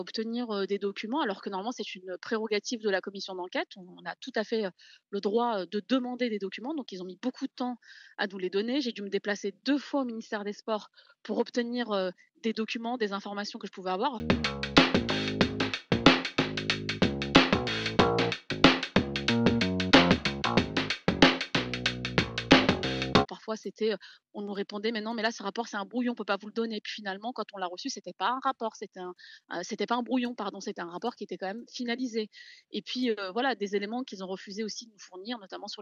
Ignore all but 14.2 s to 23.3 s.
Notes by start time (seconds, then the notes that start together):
Already playing: D#2
14.30 kick, closed hi-hat
14.44 C#2, closed hi-hat
14.63 closed hi-hat
14.77 snare, closed hi-hat
14.95 A#1, kick, closed hi-hat
15.09 G#1, open hi-hat
15.28 closed hi-hat
15.41 kick, closed hi-hat
15.60 snare, closed hi-hat
15.74 closed hi-hat
15.92 A#1, kick, closed hi-hat
16.06 snare, closed hi-hat
16.25 closed hi-hat
16.38 G#1, snare, closed hi-hat
16.57 closed hi-hat
16.70 closed hi-hat
16.89 closed hi-hat
17.02 C#2, kick, closed hi-hat
17.22 closed hi-hat
17.35 snare, closed hi-hat
17.53 B1, kick, closed hi-hat
17.67 A1, open hi-hat
17.86 closed hi-hat
17.99 A#1, kick, closed hi-hat
18.18 snare, closed hi-hat
18.32 closed hi-hat
18.50 G#1, closed hi-hat
18.64 snare, closed hi-hat
18.83 closed hi-hat
18.96 C#2, kick, closed hi-hat
19.16 closed hi-hat
19.28 A#2, closed hi-hat
19.46 kick, closed hi-hat
19.61 F#2, closed hi-hat
19.80 closed hi-hat
19.93 F2, snare, closed hi-hat
20.11 kick, closed hi-hat
20.25 C#2, closed hi-hat
20.44 A#1, closed hi-hat
20.57 G#1, kick, closed hi-hat
20.77 snare, closed hi-hat
20.90 closed hi-hat
21.08 F#1, kick, closed hi-hat
21.22 snare, closed hi-hat
21.41 closed hi-hat
21.55 B1, snare, closed hi-hat
21.74 closed hi-hat
21.86 closed hi-hat
22.05 closed hi-hat
22.18 A#1, kick, closed hi-hat
22.38 closed hi-hat
22.51 G#1, snare, closed hi-hat
22.69 F#1, kick, closed hi-hat
22.83 C2, open hi-hat
23.02 closed hi-hat
23.15 C#2, kick, closed hi-hat